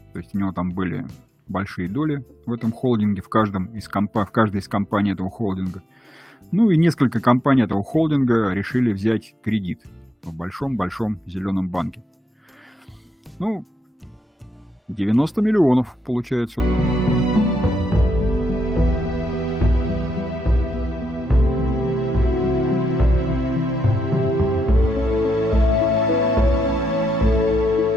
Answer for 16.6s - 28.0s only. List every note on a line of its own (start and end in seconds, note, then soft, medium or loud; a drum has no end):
16.60 16.98 B1 medium
16.60 17.08 D3 medium
16.60 17.92 D3 medium
16.60 17.64 F#3 medium
16.60 17.91 B3 medium
16.60 17.62 F#4 medium
16.60 17.32 A4 medium
16.60 16.80 B4 soft
16.60 17.92 B4 medium
16.60 17.92 D5 medium
16.60 16.80 F#5 soft
16.78 16.90 F#3 medium
16.78 16.90 D4 medium
16.78 17.06 F#4 soft
16.78 17.06 D5 soft
16.78 17.05 B5 soft
16.78 taiko mid medium
17.07 17.82 B1 medium
17.07 17.24 B3 medium
17.07 17.88 D4 medium
17.07 17.37 B4 soft
17.07 17.33 B5 medium
17.07 taiko mid medium
17.35 17.53 F#4 medium
17.35 17.64 F#4 soft
17.35 17.64 D5 soft
17.35 17.64 A5 medium
17.35 taiko high medium
17.63 17.74 F#3 soft
17.63 17.75 D4 soft
17.63 17.81 B4 medium
17.63 17.92 B4 soft
17.63 17.92 B5 medium
17.63 taiko low medium
17.91 21.26 E2 medium
17.91 18.09 E3 medium
17.91 21.27 E3 medium
17.91 21.26 B3 medium
17.91 21.26 G4 soft
17.91 18.77 A4 medium
17.91 21.27 B4 medium
17.91 21.26 E5 soft
17.91 21.26 E5 medium
17.91 taiko medium
17.91 sub drop medium
18.21 18.38 G3 medium
18.49 18.66 G3 medium
18.76 18.94 E3 medium
18.76 20.41 B3 soft
18.76 19.62 G4 medium
18.76 20.41 B4 soft
18.76 taiko medium
19.05 19.22 B3 soft
19.33 19.50 B3 medium
19.61 19.78 E3 medium
19.61 20.46 E4 medium
19.61 taiko medium
19.89 20.06 G3 medium
20.17 20.34 G3 medium
20.45 20.62 E3 medium
20.45 20.74 E4 medium
20.45 taiko medium
20.74 20.91 B3 medium
21.02 21.19 B3 medium
21.30 21.47 C3 medium
21.30 24.68 C3 medium
21.30 24.65 E3 medium
21.30 22.96 A3 soft
21.30 24.65 C4 medium
21.30 24.66 E4 medium
21.30 24.65 E4 soft
21.30 22.10 G4 medium
21.30 22.96 A4 soft
21.30 24.69 C5 medium
21.30 24.64 E5 soft
21.30 24.65 E5 medium
21.30 taiko medium
21.58 21.75 E3 medium
21.87 22.03 E3 medium
22.15 22.32 C3 medium
22.15 22.98 F#4 medium
22.15 taiko medium
22.43 22.60 G3 soft
22.71 22.88 G3 medium
23.00 23.16 C3 medium
23.00 23.83 E4 medium
23.00 24.65 D5 soft
23.00 taiko medium
23.28 23.45 E3 medium
23.56 23.73 E3 medium
23.84 24.01 C3 medium
23.84 24.69 G4 medium
23.84 taiko low-mid medium
24.12 24.29 G3 medium
24.12 taiko mid medium
24.40 24.57 G3 medium
24.40 taiko low medium
24.67 27.97 A2 medium
24.67 27.97 E3 medium
24.67 24.85 A3 medium
24.67 27.97 C#4 medium
24.67 27.97 E4 medium
24.67 25.52 A4 medium
24.67 27.97 C#5 medium
24.67 27.97 E5 medium
24.67 27.97 A5 medium
24.67 taiko medium
24.96 25.13 C#4 medium
24.96 26.62 E4 soft
24.96 26.62 E5 medium
25.25 25.42 C#4 medium
25.52 25.69 A3 medium
25.52 26.37 E5 loud
25.52 taiko medium
25.81 25.98 E4 medium
26.09 27.74 B3 soft
26.09 26.26 E4 medium
26.09 27.74 B4 medium
26.37 26.54 A3 medium
26.37 27.22 C#5 medium
26.37 taiko medium
26.65 26.82 C#4 medium
26.94 27.11 C#4 medium
27.21 27.39 A3 medium
27.21 27.97 A4 loud
27.21 taiko medium
27.50 27.67 E4 medium
27.78 27.95 E4 medium